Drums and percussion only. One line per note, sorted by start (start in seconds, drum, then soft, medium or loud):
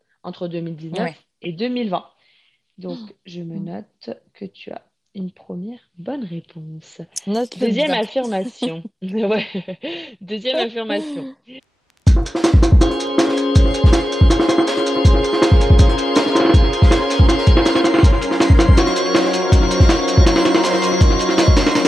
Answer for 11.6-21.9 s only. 12.07 kick loud
12.07 open hi-hat medium
12.07 shaker medium
12.16 snare soft
12.25 open hi-hat medium
12.25 shaker medium
12.35 snare medium
12.35 snare soft
12.44 snare loud
12.44 open hi-hat medium
12.44 shaker medium
12.54 kick medium
12.63 snare medium
12.63 open hi-hat medium
12.63 shaker medium
12.72 kick medium
12.81 snare medium
12.81 open hi-hat medium
12.81 shaker medium
12.91 snare soft
12.91 closed hi-hat soft
13.00 open hi-hat medium
13.00 shaker medium
13.09 closed hi-hat soft
13.18 snare loud
13.18 open hi-hat medium
13.18 shaker medium
13.28 snare soft
13.37 open hi-hat medium
13.37 shaker medium
13.55 kick loud
13.55 open hi-hat medium
13.55 shaker medium
13.65 snare soft
13.74 open hi-hat medium
13.74 shaker medium
13.84 kick medium
13.84 snare soft
13.93 snare loud
13.93 open hi-hat medium
13.93 shaker medium
14.12 open hi-hat medium
14.12 shaker medium
14.21 kick medium
14.30 snare loud
14.30 open hi-hat medium
14.30 shaker medium
14.40 snare loud
14.40 snare soft
14.40 open hi-hat medium
14.49 snare loud
14.49 open hi-hat medium
14.49 shaker medium
14.58 snare loud
14.58 open hi-hat medium
14.67 snare loud
14.67 open hi-hat medium
14.67 shaker medium
14.77 snare soft
14.77 closed hi-hat soft
14.86 open hi-hat medium
14.86 shaker medium
14.96 snare soft
15.05 kick loud
15.05 open hi-hat medium
15.05 shaker medium
15.14 snare soft
15.23 open hi-hat medium
15.23 shaker medium
15.33 snare soft
15.33 snare medium
15.42 snare loud
15.42 open hi-hat medium
15.42 shaker medium
15.52 kick medium
15.61 open hi-hat medium
15.61 shaker medium
15.70 kick medium
15.79 kick loud
15.79 open hi-hat medium
15.79 shaker medium
15.89 snare soft
15.89 closed hi-hat soft
15.98 open hi-hat medium
15.98 shaker medium
16.08 closed hi-hat soft
16.16 snare loud
16.16 open hi-hat medium
16.16 shaker medium
16.26 snare soft
16.35 snare medium
16.35 open hi-hat medium
16.35 shaker medium
16.40 snare medium
16.40 open hi-hat medium
16.45 snare medium
16.45 open hi-hat medium
16.49 snare medium
16.49 open hi-hat medium
16.54 kick loud
16.54 open hi-hat medium
16.54 shaker medium
16.63 snare soft
16.73 open hi-hat medium
16.73 shaker medium
16.82 kick medium
16.82 snare medium
16.91 snare loud
16.91 open hi-hat medium
16.91 shaker medium
17.10 snare soft
17.10 open hi-hat medium
17.10 shaker medium
17.19 kick medium
17.29 snare medium
17.29 open hi-hat medium
17.29 shaker medium
17.38 snare soft
17.47 kick medium
17.47 open hi-hat medium
17.47 shaker medium
17.57 snare loud
17.65 snare loud
17.65 snare medium
17.65 open hi-hat medium
17.65 shaker medium
17.75 snare loud
17.75 closed hi-hat soft
17.75 open hi-hat medium
17.84 snare loud
17.84 open hi-hat medium
17.84 shaker medium
17.94 snare medium
17.94 open hi-hat medium
17.99 snare medium
17.99 open hi-hat medium
18.03 kick loud
18.03 open hi-hat medium
18.03 shaker medium
18.13 snare soft
18.22 open hi-hat medium
18.22 shaker medium
18.31 snare medium
18.31 snare soft
18.40 snare loud
18.40 open hi-hat medium
18.40 shaker medium
18.50 kick medium
18.59 snare loud
18.59 open hi-hat medium
18.59 shaker medium
18.69 kick medium
18.77 snare medium
18.77 open hi-hat medium
18.77 shaker medium
18.87 snare soft
18.87 closed hi-hat soft
18.96 open hi-hat medium
18.96 shaker medium
19.06 closed hi-hat soft
19.15 snare loud
19.15 open hi-hat medium
19.15 shaker medium
19.24 snare soft
19.24 snare medium
19.33 open hi-hat medium
19.33 shaker medium
19.52 kick loud
19.52 open hi-hat medium
19.52 shaker medium
19.62 snare soft
19.71 open hi-hat medium
19.71 shaker medium
19.80 kick medium
19.80 snare soft
19.89 snare loud
19.89 open hi-hat medium
19.89 shaker medium
20.08 open hi-hat medium
20.08 shaker medium
20.17 kick medium
20.26 snare loud
20.26 open hi-hat medium
20.26 shaker medium
20.36 snare loud
20.36 snare soft
20.36 open hi-hat medium
20.45 snare loud
20.45 open hi-hat medium
20.45 shaker medium
20.54 snare loud
20.54 open hi-hat medium
20.64 snare loud
20.64 open hi-hat medium
20.64 shaker medium
20.73 snare soft
20.73 closed hi-hat soft
20.82 open hi-hat medium
20.82 shaker medium
20.92 snare soft
21.01 kick loud
21.01 open hi-hat medium
21.01 shaker medium
21.10 snare soft
21.19 open hi-hat medium
21.19 shaker medium
21.29 snare medium
21.29 snare soft
21.38 snare loud
21.38 open hi-hat medium
21.38 shaker medium
21.48 kick medium
21.57 snare loud
21.57 open hi-hat medium
21.57 shaker medium
21.67 snare loud
21.67 open hi-hat medium
21.75 snare loud
21.75 open hi-hat medium
21.75 shaker medium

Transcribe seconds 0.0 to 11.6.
entre 2019 Ouais. et 2020. Donc, je me note que tu as une première bonne réponse. Deuxième affirmation. Deuxième affirmation.